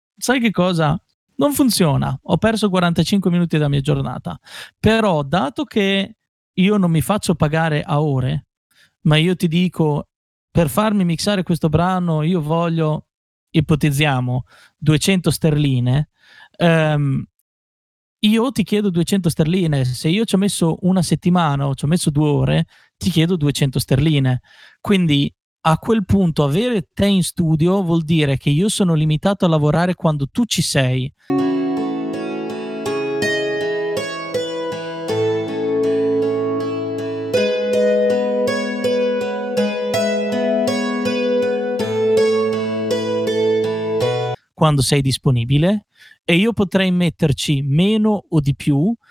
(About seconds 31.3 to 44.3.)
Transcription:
Already playing: F#4
31.38 E3
31.77 A3
32.13 C#4
32.50 E3
32.86 C#3 G#4
33.22 D#5
33.61 E3
33.97 C#5
34.34 B4
34.72 E3
35.08 A2 A4
35.48 C#4
35.83 E3
36.22 C#4
36.60 E4
36.98 E3
37.34 G#3 B4
37.73 D#5
38.10 B3
38.47 C#5
38.84 B4
39.21 B3
39.57 G#3 B4
39.94 E5
40.32 B3
40.67 C#5
41.05 B4
41.42 B3
41.79 A2 A4
42.17 C#5
42.53 E3
42.91 B4
43.27 A4
43.64 E3
44.00 B2 B4

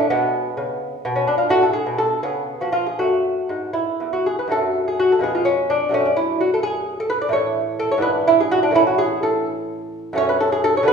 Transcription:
0.10 B2 G#3 B3
0.57 C#3
1.05 B2
1.16 C#4
1.27 D4
1.38 F4
1.49 A2 A3 F#4
1.63 A4
1.73 G#4
1.86 B2
1.98 A4
2.23 C#3 B3 G#4
2.61 F3 F#4
2.72 F4
2.87 G#4
2.99 F#2 A3 F#4
3.49 G#2
3.73 E4
4.00 E2
4.13 F#4
4.26 G#4
4.39 B4
4.48 F#2 F#3 A3
4.52 A4
4.88 G#4
5.00 F#4
5.12 A4
5.19 F2 G#3 B3
5.23 G#4
5.35 F4
5.45 C#4
5.70 D4
5.89 F#2 F#3 A3
5.94 C#4
6.05 D4
6.17 E4
6.41 F#4
6.54 A4
6.63 G#4
7.00 A4
7.10 B4
7.21 D5
7.29 A2 E3 A3
7.33 C#5
7.79 A4
7.91 C#5
7.98 G#2 E3 D4
8.02 B4
8.28 E4
8.40 G#4
8.52 F#4
8.63 D4
8.71 A2 E3 C#4
8.76 E4
8.87 F#4
8.98 G#4
9.23 A4
10.13 F#2 A3 C#4
10.18 C#5
10.29 B4
10.40 A4
10.52 G#4
10.64 A4
10.77 C#5
10.83 D3 A3 B3
10.88 B4

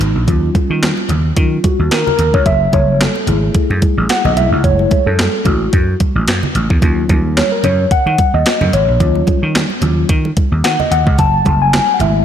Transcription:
Already playing: D#4
0.00 G#1, closed hi-hat
0.16 A#1
0.27 D#2 F#3 C#4 F4, kick, closed hi-hat, low conga
0.55 kick, closed hi-hat, high conga
0.70 D#3
0.83 snare, clap, closed hi-hat, high conga
0.97 muted conga
1.09 D#2, closed hi-hat, low conga
1.36 D#3 F#3 C#4 F4, kick, closed hi-hat, muted conga
1.64 F#4, kick, closed hi-hat, high conga
1.79 D#2
1.91 D#3 A#4, snare, clap, closed hi-hat
2.07 A#4, muted conga, low conga
2.19 D#2, closed hi-hat
2.34 C#2 C#5, kick
2.46 F#1 E5, kick, closed hi-hat, muted conga, low conga
2.73 F#1 C#5, kick, closed hi-hat, high conga
3.01 A4, snare, clap, closed hi-hat, high conga
3.16 muted conga
3.27 G#1 A3 E4 G#4, closed hi-hat, low conga
3.55 kick, closed hi-hat, muted conga
3.70 F#2, muted conga
3.82 kick, closed hi-hat, high conga
3.97 A1
4.09 F#5, snare, clap, closed hi-hat
4.25 A#1 D#5, muted conga, low conga
4.36 B1 G#3 A3 E4 E5, closed hi-hat
4.52 C#2
4.64 F#1 G#3 A3 E4 C#5, kick, closed hi-hat, low conga
4.79 muted conga
4.91 kick, closed hi-hat, high conga
5.06 F#2 A4
5.19 snare, clap, closed hi-hat, muted conga, high conga
5.45 A1 G#3 A3 E4 F#4, kick, closed hi-hat, low conga
5.73 F#2, kick, closed hi-hat
6.00 kick, closed hi-hat, high conga
6.15 A1
6.28 F#2, snare, clap, closed hi-hat
6.43 low conga
6.55 A1, closed hi-hat
6.70 E2, kick
6.82 D#2 F#3 C#4 F4, kick, closed hi-hat, muted conga, low conga
7.09 D#2, kick, closed hi-hat, high conga
7.37 C#5, snare, clap, closed hi-hat, muted conga, high conga
7.52 A#4
7.63 F#2 C#5, closed hi-hat, low conga
7.91 F#5, muted slap bass stroke, kick, closed hi-hat, muted conga
8.06 D#3, muted conga
8.18 kick, closed hi-hat, high conga
8.34 D#2 D#5
8.46 snare, clap, closed hi-hat, muted conga
8.61 F#2, muted conga, low conga
8.73 G#1 C#5, closed hi-hat
8.88 A#1
9.00 D#2 F#3 C#4 F4, kick, closed hi-hat, low conga
9.15 muted conga
9.27 kick, closed hi-hat, high conga
9.43 D#3
9.55 snare, clap, closed hi-hat, muted conga, high conga
9.70 muted conga
9.81 D#2 F#3 C#4 F4, closed hi-hat, low conga
10.09 D#3, kick, closed hi-hat
10.25 muted conga
10.37 kick, closed hi-hat, high conga
10.52 D#2
10.64 D#3 F#5, snare, clap, closed hi-hat
10.80 D#5, muted conga, low conga
10.91 D#2 F#5, closed hi-hat
11.07 C#2, kick
11.18 F#1 A5, kick, closed hi-hat, muted conga, low conga
11.45 F#1, kick, closed hi-hat, high conga
11.62 G#5
11.73 snare, clap, closed hi-hat, muted conga, high conga
11.88 muted conga
11.94 F#5
12.00 G#1 G#3 A3 E4 E5, closed hi-hat, low conga

